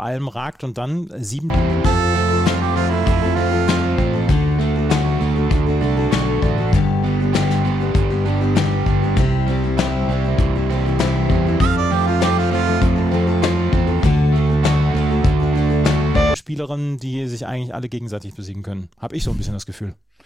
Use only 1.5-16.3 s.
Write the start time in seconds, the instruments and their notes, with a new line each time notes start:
Already playing: steel-string acoustic guitar C3 G3 C4 E4 G4, overdriven electric guitar E3 G3
1.54 fingered electric bass E2, overdriven electric guitar C4, kick
1.70 steel-string acoustic guitar C4 E4 G4
1.84 overdriven electric guitar F2, fingered electric bass F2, steel-string acoustic guitar F3 C4 F4 A4, harmonica A4, kick, closed hi-hat
2.14 steel-string acoustic guitar F3 C4 F4 A4, overdriven electric guitar A3
2.30 steel-string acoustic guitar C4 F4 A4
2.46 steel-string acoustic guitar F3 C4 F4 A4, harmonica F4, snare, closed hi-hat
2.61 harmonica G4
2.75 steel-string acoustic guitar F3 C4 F4 A4, overdriven electric guitar A3, harmonica F4
2.91 steel-string acoustic guitar C4 A4, harmonica E4
3.06 fingered electric bass F2, overdriven electric guitar F3, kick, closed hi-hat
3.22 steel-string acoustic guitar C4 F4 A4
3.36 steel-string acoustic guitar F3 C4 F4, harmonica F4
3.40 steel-string acoustic guitar A4
3.51 steel-string acoustic guitar C4 F4 A4
3.68 steel-string acoustic guitar F3 C4 F4 A4, snare, closed hi-hat
3.98 fingered electric bass A1, overdriven electric guitar C4, kick
4.13 steel-string acoustic guitar C4 F4 A4
4.29 fingered electric bass D2, steel-string acoustic guitar D3 A3 D4 F#4 A4, kick, closed hi-hat
4.59 steel-string acoustic guitar A3 D4 F#4 A4
4.76 steel-string acoustic guitar D4 F#4 A4
4.90 steel-string acoustic guitar D3 A3 D4 F#4 A4, snare, closed hi-hat
5.21 fingered electric bass D2, steel-string acoustic guitar A3 D4 F#4 A4
5.36 steel-string acoustic guitar D4 F#4 A4
5.50 fingered electric bass D2, overdriven electric guitar D3, kick, closed hi-hat
5.66 steel-string acoustic guitar D4 F#4 A4
5.81 fingered electric bass C2, steel-string acoustic guitar A3 D4 F#4 A4
5.97 steel-string acoustic guitar D4 F#4 A4
6.11 fingered electric bass B1, steel-string acoustic guitar D3 A3 D4, overdriven electric guitar F#4, snare, closed hi-hat
6.15 steel-string acoustic guitar F#4 A4
6.42 fingered electric bass A1, overdriven electric guitar D4, kick
6.58 steel-string acoustic guitar D4 F#4 A4
6.72 fingered electric bass G1, steel-string acoustic guitar G2 D3 G3 B3 D4, kick, closed hi-hat
6.76 steel-string acoustic guitar G4
7.04 steel-string acoustic guitar G3 B3 D4 G4
7.20 steel-string acoustic guitar G3 B3 D4 G4
7.33 steel-string acoustic guitar G2 D3 G3, overdriven electric guitar G4, snare, closed hi-hat
7.37 steel-string acoustic guitar B3 D4 G4
7.50 snare
7.65 steel-string acoustic guitar G3 B3 D4 G4
7.80 steel-string acoustic guitar G3 B3 D4 G4
7.94 fingered electric bass G1, overdriven electric guitar G3, kick, closed hi-hat
8.10 steel-string acoustic guitar G3 B3 D4 G4
8.26 steel-string acoustic guitar G3 B3 D4 G4
8.41 steel-string acoustic guitar G3 B3 D4 G4
8.56 steel-string acoustic guitar G2 D3 G3 B3 D4 G4, snare, closed hi-hat
8.86 fingered electric bass G1, overdriven electric guitar D4, kick
9.02 steel-string acoustic guitar G3 B3 D4 G4
9.16 fingered electric bass C2, steel-string acoustic guitar C3 G3 C4 E4 G4, kick, closed hi-hat
9.48 steel-string acoustic guitar G3 C4 E4 G4
9.64 steel-string acoustic guitar C4 E4 G4
9.78 steel-string acoustic guitar C3 G3 C4 E4 G4, snare, closed hi-hat
10.08 fingered electric bass C2, steel-string acoustic guitar G3 C4
10.12 steel-string acoustic guitar E4 G4
10.24 steel-string acoustic guitar C4 E4 G4
10.38 fingered electric bass C2, overdriven electric guitar E3, kick, closed hi-hat
10.56 steel-string acoustic guitar C4 E4 G4
10.70 steel-string acoustic guitar G3 C4 E4 G4
10.86 steel-string acoustic guitar C4 E4 G4
10.99 steel-string acoustic guitar C3 G3 C4 E4, snare, closed hi-hat
11.03 steel-string acoustic guitar G4
11.29 fingered electric bass E2, overdriven electric guitar C4, kick
11.47 steel-string acoustic guitar C4 E4 G4
11.60 fingered electric bass F2, overdriven electric guitar F2, steel-string acoustic guitar F3 C4 F4 A4, harmonica F5, kick, closed hi-hat
11.77 harmonica D5
11.91 steel-string acoustic guitar F3 C4 F4 A4, overdriven electric guitar A3, harmonica G4
12.07 steel-string acoustic guitar C4 F4 A4, harmonica F4
12.21 steel-string acoustic guitar F3 C4 F4 A4, harmonica G4, snare, closed hi-hat
12.38 harmonica F4
12.51 steel-string acoustic guitar F3 C4 F4 A4, overdriven electric guitar A3, harmonica F4
12.67 steel-string acoustic guitar C4 F4 A4
12.82 fingered electric bass F2, overdriven electric guitar F3, kick, closed hi-hat
12.96 steel-string acoustic guitar C4 F4 A4
13.11 steel-string acoustic guitar F3 C4 F4 A4
13.27 steel-string acoustic guitar C4 F4 A4
13.42 steel-string acoustic guitar F3 C4 F4 A4, snare, closed hi-hat
13.72 fingered electric bass E2, overdriven electric guitar C4, kick
13.87 steel-string acoustic guitar C4 F4 A4
14.03 fingered electric bass D2, steel-string acoustic guitar D3 A3 D4 F#4 A4, kick, closed hi-hat
14.34 steel-string acoustic guitar A3 D4 F#4 A4
14.49 steel-string acoustic guitar D4 F#4 A4
14.64 steel-string acoustic guitar D3 A3 D4 F#4 A4, snare, closed hi-hat
14.94 fingered electric bass D2, steel-string acoustic guitar A3 D4 F#4
14.98 steel-string acoustic guitar A4
15.11 steel-string acoustic guitar D4 F#4 A4
15.24 fingered electric bass D2, overdriven electric guitar D3, kick, closed hi-hat
15.40 steel-string acoustic guitar D4 F#4 A4
15.55 steel-string acoustic guitar A3 D4 F#4 A4
15.70 steel-string acoustic guitar D4 F#4 A4
15.85 steel-string acoustic guitar D3 A3 D4 F#4 A4, snare, closed hi-hat
16.15 fingered electric bass D2, overdriven electric guitar D4, fiddle D5, kick
16.30 steel-string acoustic guitar A4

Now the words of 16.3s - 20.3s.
Spielerinnen, die sich eigentlich alle gegenseitig besiegen können. Habe ich so ein bisschen das Gefühl.